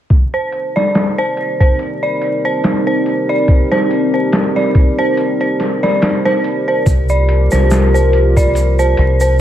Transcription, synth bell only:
0.34 0.52 C5 medium
0.76 0.94 D5 medium
1.18 1.58 C5 medium
1.60 1.79 C5 medium
2.03 2.21 D5 medium
2.45 2.85 C5 medium
2.87 3.05 C5 medium
3.29 3.47 D5 medium
3.72 4.12 C5 medium
4.14 4.32 C5 medium
4.56 4.74 D5 medium
4.99 5.39 C5 medium
5.41 5.59 C5 medium
5.83 6.01 D5 medium
6.25 6.65 C5 medium
6.68 6.86 C5 medium
7.10 7.28 D5 medium
7.52 7.92 C5 medium
7.94 8.12 C5 medium
8.37 8.55 D5 medium
8.79 9.19 C5 medium
9.21 9.39 C5 medium

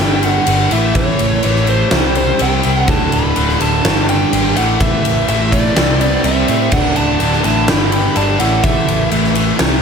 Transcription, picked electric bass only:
0.00 0.38 G1 loud
0.48 0.67 G1 loud
0.72 0.91 A1 loud
0.95 1.15 A1 loud
1.20 1.39 A1 medium
1.45 1.83 A1 medium
1.92 2.30 C2 loud
2.41 2.60 C2 loud
2.65 2.84 C2 loud
2.88 3.07 D1 loud
3.13 3.32 D1 loud
3.37 3.56 D1 loud
3.61 3.80 D1 medium
3.85 4.23 G1 loud
4.33 4.52 G#1 loud
4.57 4.76 A1 medium
4.81 5.00 A1 loud
5.05 5.24 A1 medium
5.29 5.67 A1 loud
5.77 6.15 C2 medium
6.24 6.43 C2 loud
6.49 6.68 A2 medium
6.72 6.91 D1 medium
6.97 7.16 D1 medium
7.20 7.39 D1 loud
7.44 7.70 A1 medium
7.69 8.07 G1 loud
8.16 8.35 G1 loud
8.40 8.59 A1 medium
8.64 8.83 A1 medium
8.88 9.07 A1 medium
9.12 9.50 A1 medium
9.60 9.81 C2 loud

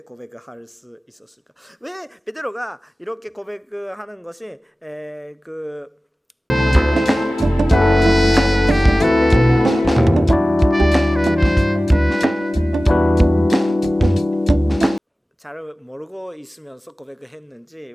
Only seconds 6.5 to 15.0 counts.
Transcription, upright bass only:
6.50 6.76 C2 medium
6.76 6.91 D2 medium
7.41 7.68 F1 medium
7.72 8.96 F#1 medium
9.01 9.29 D2 medium
9.33 9.49 B1 loud
9.85 9.98 D2 medium
9.98 10.25 D#2 medium
10.29 10.57 E2 medium
10.80 11.27 D2 medium
11.27 11.58 E2 medium
11.58 11.86 G2 medium
11.91 12.07 D2 medium
12.56 12.83 D#2 medium
12.87 13.44 E2 medium
13.85 muted upright bass stroke soft
14.02 14.14 F#2 medium
14.50 14.77 D2 medium
14.82 muted upright bass stroke soft

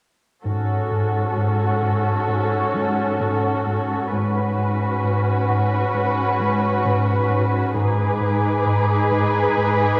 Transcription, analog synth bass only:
0.45 0.73 G#2 medium
0.91 1.19 G#2 soft
1.37 1.65 G#2 soft
1.83 2.10 G#2 medium
2.28 2.56 G#2 soft
2.74 3.02 G#3 soft
3.20 3.47 G#2 medium
3.66 3.94 G#2 soft
4.12 4.40 G#2 medium
4.58 4.85 G#2 soft
5.04 5.31 G#2 soft
5.50 5.77 G#2 medium
5.95 6.22 G#2 soft
6.40 6.67 G#3 soft
6.85 7.12 G#2 medium
7.30 7.57 G#2 soft
7.75 8.02 G#2 medium
8.20 8.48 G#2 soft
8.66 8.93 G#2 soft
9.12 9.39 G#2 medium
9.57 9.85 G#2 medium

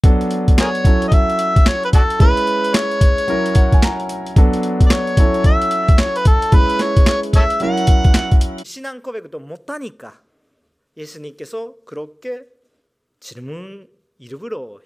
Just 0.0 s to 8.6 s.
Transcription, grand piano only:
0.04 0.83 F#3 medium
0.04 0.85 B3 medium
0.04 0.85 D4 medium
0.04 0.85 A4 medium
0.84 2.17 F#3 medium
0.84 2.17 C#4 medium
0.84 2.18 E4 medium
0.84 2.18 A4 medium
2.19 3.26 G#3 medium
2.19 3.26 C#4 medium
2.19 3.27 E4 medium
2.19 3.27 B4 medium
3.27 4.34 F#3 medium
3.27 4.34 C#4 medium
3.27 4.35 E4 medium
3.27 4.35 A#4 medium
3.56 3.72 F#5 medium
3.74 3.82 G#5 medium
3.84 4.33 A#5 medium
4.37 5.16 F#3 medium
4.37 5.18 B3 medium
4.37 5.18 D4 medium
4.37 5.18 A4 medium
5.17 6.50 F#3 medium
5.17 6.50 C#4 medium
5.17 6.51 E4 medium
5.17 6.51 A4 medium
6.52 7.58 G#3 medium
6.52 7.58 C#4 medium
6.52 7.59 E4 medium
6.52 7.59 B4 medium
7.60 8.64 F#3 medium
7.60 8.64 C#4 medium
7.60 8.64 E4 medium
7.60 8.64 A#4 medium

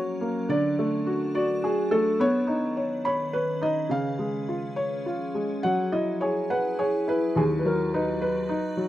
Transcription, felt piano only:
0.00 0.19 A#3 medium
0.00 0.49 F#4 medium
0.00 0.51 C#5 medium
0.21 0.49 A#3 medium
0.49 1.63 D3 medium
0.49 1.33 D5 medium
0.79 1.90 A3 medium
1.06 1.34 F#4 medium
1.35 1.61 F#4 medium
1.35 2.20 D5 medium
1.63 2.20 F#4 medium
1.63 1.93 G#4 medium
1.91 2.20 A3 medium
1.91 2.21 A4 medium
2.20 3.33 B3 medium
2.20 2.75 C#5 loud
2.47 3.60 D#4 medium
2.77 3.04 C#5 medium
3.05 3.33 C#5 medium
3.05 3.90 B5 medium
3.33 3.63 B4 medium
3.33 3.91 C#5 medium
3.61 3.90 D#4 medium
3.61 3.91 D#5 medium
3.90 5.05 C#3 medium
3.90 5.31 F5 medium
4.19 5.33 G#3 medium
4.49 5.04 F4 medium
4.76 5.64 C#5 medium
5.06 5.64 F4 medium
5.35 5.64 G#3 medium
5.63 6.79 F#3 medium
5.63 5.90 F#5 medium
5.92 7.06 E4 medium
5.92 6.19 D#5 medium
6.21 6.77 G#4 medium
6.21 6.51 C#5 medium
6.50 6.77 B4 medium
6.50 7.36 F#5 medium
6.79 7.36 G#4 medium
6.79 7.05 C#5 medium
7.08 7.36 E4 medium
7.08 7.38 B4 medium
7.36 8.50 D#2 medium
7.36 7.42 G#4 medium
7.59 7.65 B4 medium
7.65 8.75 F#3 medium
7.65 7.92 A#4 medium
7.94 8.48 D#4 medium
7.94 8.20 B4 medium
8.22 8.89 B4 medium
8.49 8.89 D#4 medium
8.77 8.89 F#3 medium

